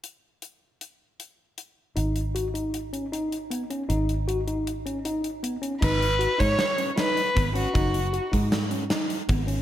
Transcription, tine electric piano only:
X:1
M:5/4
L:1/8
Q:1/4=156
K:G#m
V:1 name="Tine electric piano"
z8 z2 | D2 F D2 C D2 B, C | D2 F D2 C D2 B, C | D2 F D2 C D2 B, C |
D2 F D2 C D2 B, C |]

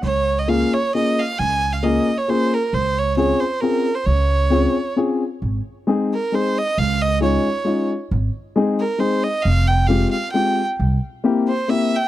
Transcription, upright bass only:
X:1
M:3/4
L:1/8
Q:"Swing" 1/4=134
K:Db
V:1 name="Upright bass" clef=bass
D,,4 z2 | D,,4 z2 | D,,4 z2 | D,,4 z2 |
[K:Ab] A,,, z4 z | D,,4 z2 | A,,, z4 z | F,,,4 z2 |
C,, z4 z |]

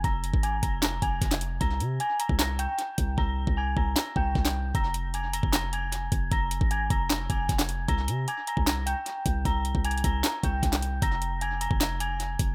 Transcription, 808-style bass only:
X:1
M:4/4
L:1/16
Q:1/4=153
K:Fdor
V:1 name="808-style bass" clef=bass
F,,,3 A,,,3 F,,,4 F,,,2 F,,,4 | C,,2 C,2 z3 C,,4 z3 C,,2 | C,,3 C,,3 C,,2 z2 C,,2 C,,4 | F,,,6- F,,, F,,,6- F,,, F,,,2 |
F,,,3 A,,,3 F,,,4 F,,,2 F,,,4 | C,,2 C,2 z3 C,,4 z3 C,,2 | C,,3 C,,3 C,,2 z2 C,,2 C,,4 | F,,,6- F,,, F,,,6- F,,, F,,,2 |]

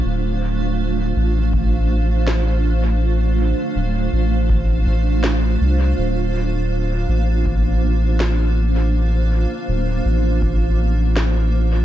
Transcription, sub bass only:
X:1
M:4/4
L:1/8
Q:1/4=81
K:Dm
V:1 name="Sub bass" clef=bass
D,,,3 A,,,4- A,,,- | A,,, z D,,, A,,,2 A,,,2 C,, | D,,,3 A,,,4- A,,,- | A,,, z D,,, A,,,4- A,,, |]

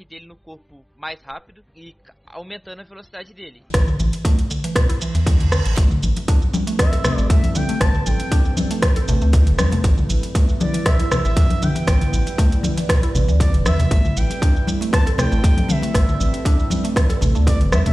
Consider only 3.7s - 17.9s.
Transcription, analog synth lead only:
X:1
M:4/4
L:1/16
Q:"Swing 16ths" 1/4=118
K:Am
V:1 name="Analog synth lead"
z16 | z8 e4 e2 g2 | a2 g4 z8 z2 | z6 d2 e3 e3 g2- |
g6 z6 d2 e2- | e2 g4 z2 a2 g4 e2- | e8- e2 z2 d2 e e |]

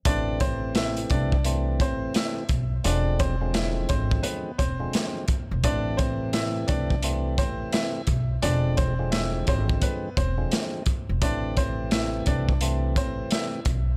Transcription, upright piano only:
X:1
M:4/4
L:1/16
Q:"Swing 16ths" 1/4=86
K:Am
V:1 name="Upright piano"
[Dd]2 [Cc]2 [Ee]2 [Dd]4 [Cc]2 [Ee]2 z2 | [Dd]2 [Cc]2 [Ee]2 [Cc]2 [B,B]2 [Cc]3 z3 | [Dd]2 [Cc]2 [Ee]2 [Dd]4 [Cc]2 [Ee]2 z2 | [Dd]2 [Cc]2 [Ee]2 [Cc]2 [B,B]2 [Cc]3 z3 |
[Dd]2 [Cc]2 [Ee]2 [Dd]4 [Cc]2 [Ee]2 z2 |]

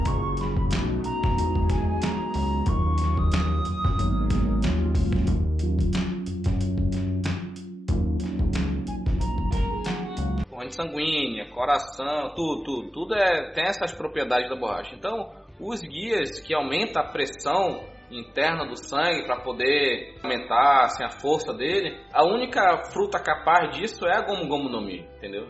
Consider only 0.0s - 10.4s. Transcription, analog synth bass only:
X:1
M:4/4
L:1/16
Q:"Swing 16ths" 1/4=92
K:Ebm
V:1 name="Analog synth bass" clef=bass
G,,,4 =B,,,2 B,,, B,,, =E,,4 z2 D,,2 | E,,6 G,, G,, A,,,4 E,,2 D,,2 | E,,4 z2 G,, G,,4- G,, z4 | E,,2 z D,,3 B,,, B,,, B,,,2 A,,, z3 D,,2 |]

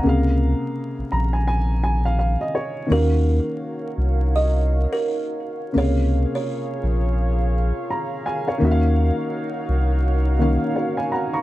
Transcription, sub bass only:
X:1
M:4/4
L:1/16
Q:"Swing 16ths" 1/4=84
K:Ebdor
V:1 name="Sub bass" clef=bass
D,,3 z2 B,,, B,,,6- B,,, z3 | E,,3 z3 C,,4- C,, z4 z | D,,3 z3 B,,,4- B,,, z4 z | E,,3 z3 C,,4- C,, z4 z |]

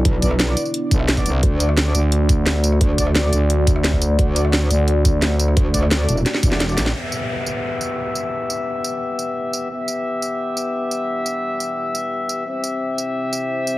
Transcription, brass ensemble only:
X:1
M:4/4
L:1/16
Q:1/4=174
K:Em
V:1 name="Brass ensemble"
z2 [B,Fd] z2 [B,Fd]2 z6 [B,Fd]2 z | z2 [A,Fd] z2 [A,Fd]2 z8 z | z2 [A,Fd] z2 [A,Fd]2 z8 z | z2 [A,Fd] z12 z |
z2 [A,Fd] z2 [A,Fd]2 z4 [A,Fd] z [A,Fd]2 z | [B,Ge]16- | [B,Ge]16 | [B,Ge]16- |
[B,Ge]16 | [CGe]16 |]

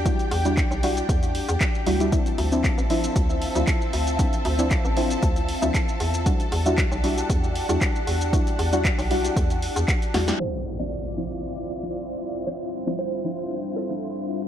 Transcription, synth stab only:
X:1
M:4/4
L:1/16
Q:"Swing 16ths" 1/4=116
K:Dm
V:1 name="Synth stab"
[G,DE^F] z2 [G,DEF] z2 [G,DEF]2 z6 [G,DEF] [G,DEG] | [F,CDE] z2 [F,CDE] z2 [F,CDE]2 z3 [F,CDE]2 z3 | [F,CDE] z2 [F,CDE] z2 [F,CDE]2 z3 [F,CDE]2 z3 | [G,DE^F] z2 [G,DEF] z2 [G,DEF]2 z3 [G,DEF]2 z3 |
[G,DE^F] z2 [G,DEF] z2 [G,DEF]2 z6 [G,DEF] [G,DEG] | F, z2 [F,CDE] z2 [F,CDE]2 z3 [F,CDE]2 z3 | [F,CDE] z2 [F,CDE] z2 [F,CDE]2 z3 [F,CDE]2 z3 |]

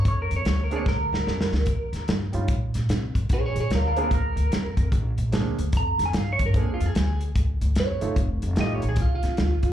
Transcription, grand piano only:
X:1
M:4/4
L:1/8
Q:"Swing" 1/4=148
K:Bbmix
V:1 name="Grand piano"
z3 [B,CDA] z4 | z3 [G,_DEF] z4 | z3 [B,CDA] z4 | z2 [B,CDA] z4 z |
[B,CDA] z6 [=A,EF=A] | z2 [=A,EFG] z4 z |]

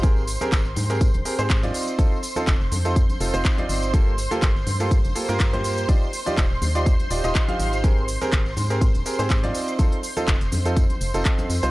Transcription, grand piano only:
X:1
M:4/4
L:1/16
Q:"Swing 16ths" 1/4=123
K:Fmix
V:1 name="Grand piano"
[CG_AB] z2 [CGAB] z3 [CGAB] z2 [CGAB] [CGAc]2 [CEFd]3 | [CEFA] z2 [CEFA] z3 [CEFA] z2 [CEFA] [CEFc]2 [CEFd]3 | [B,FGA] z2 [B,FGA] z3 [B,FGA] z2 [B,FGA] [B,FGB]2 [B,FGc]3 | [EFGd] z2 [EFGd] z3 [EFGd] z2 [EFGd] [EFGe]2 [EFGf]3 |
[CG_AB] z2 [CGAB] z3 [CGAB] z2 [CGAB] [CGAc]2 [CEFd]3 | [CEFA] z2 [CEFA] z3 [CEFA] z3 [CEFA] [EA]2 z [CEFc] |]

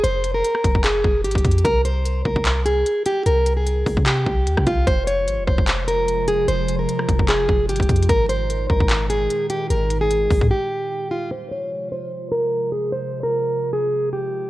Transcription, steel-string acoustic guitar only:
X:1
M:4/4
L:1/16
Q:1/4=149
K:Fm
V:1 name="Steel-string acoustic guitar"
c3 B4- B A4 G4 | B2 c4 B4 A4 G2 | B3 A4- A G6 F2 | c2 d4 c4 B4 A2 |
c3 B4- B A4 G4 | B2 c4 B4 A4 G2 | B3 A4- A G6 F2 | c2 d4 c4 B4 A2 |
c3 B4- B A4 G4 |]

